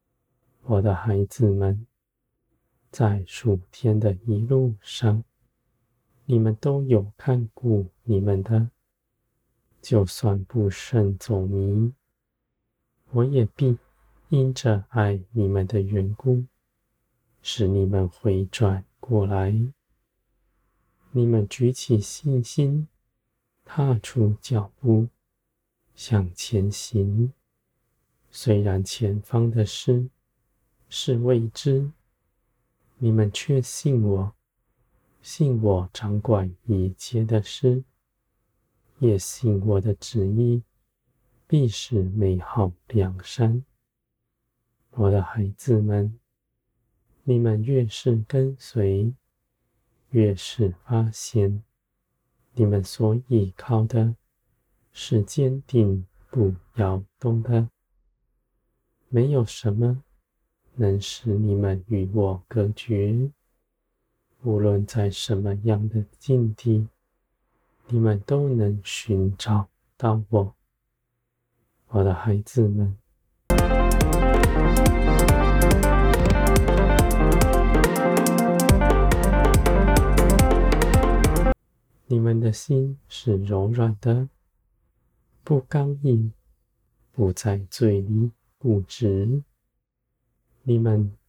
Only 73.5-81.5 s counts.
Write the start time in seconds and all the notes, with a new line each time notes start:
Already playing: C4 G4 C5 F5
73.58 F1 F3 A#3, kick, closed hi-hat, high bongo
73.70 C4
73.79 D#4 F4
73.91 closed hi-hat
74.01 D#3, kick, closed hi-hat, high bongo
74.13 F3, closed hi-hat
74.22 C4
74.34 F4, high bongo
74.36 high bongo
74.40 kick, cross-stick, closed hi-hat, high bongo
74.47 high bongo
74.50 high bongo
74.55 D#3
74.65 F3
74.77 C4, closed hi-hat
74.86 F4, kick, closed hi-hat
75.07 D#3
75.19 F3, closed hi-hat
75.28 G1 A3 D4, kick, closed hi-hat, high bongo
75.41 G4
75.61 F3 D4, closed hi-hat
75.71 G3, kick, closed hi-hat, high bongo
75.83 D4, closed hi-hat
75.93 G4
76.14 F3, kick, cross-stick, closed hi-hat
76.20 kick
76.25 G3, kick
76.30 kick
76.35 D4
76.47 G4, closed hi-hat
76.56 kick, closed hi-hat
76.68 F3, high bongo
76.77 G3, high bongo
76.89 D4
76.98 F1 A#3 F4, kick, closed hi-hat, high bongo
77.11 closed hi-hat
77.16 D#3 D#4
77.32 F3, closed hi-hat
77.41 C4, kick, closed hi-hat, high bongo
77.53 F4, closed hi-hat
77.74 D#3, high bongo
77.84 F3, cross-stick, closed hi-hat
77.96 C4, closed hi-hat
78.05 F3
78.17 C4, closed hi-hat, high bongo
78.26 F3, closed hi-hat
78.38 A#3, closed hi-hat
78.48 F3
78.60 C4, closed hi-hat
78.69 G1 G3 A3 C4 C5, kick, closed hi-hat
78.81 D4
78.90 G4, high bongo
79.02 D4
79.12 F3, kick, cross-stick, closed hi-hat, high bongo
79.23 G3, closed hi-hat
79.33 D4
79.45 G4, high bongo
79.54 kick, closed hi-hat
79.66 F3, closed hi-hat, high bongo
79.75 G3
79.87 D4
79.97 G4, kick, closed hi-hat, high bongo
80.18 F3, high bongo, shaker
80.30 G3, closed hi-hat
80.39 F1 A#3 C4, kick, closed hi-hat
80.45 D#4
80.51 F4, high bongo
80.72 D#3, high bongo
80.82 F3, cross-stick, closed hi-hat
80.94 C4, kick, closed hi-hat
81.03 F4, high bongo
81.24 D#3, kick, closed hi-hat, high bongo
81.36 F3, closed hi-hat
81.46 C4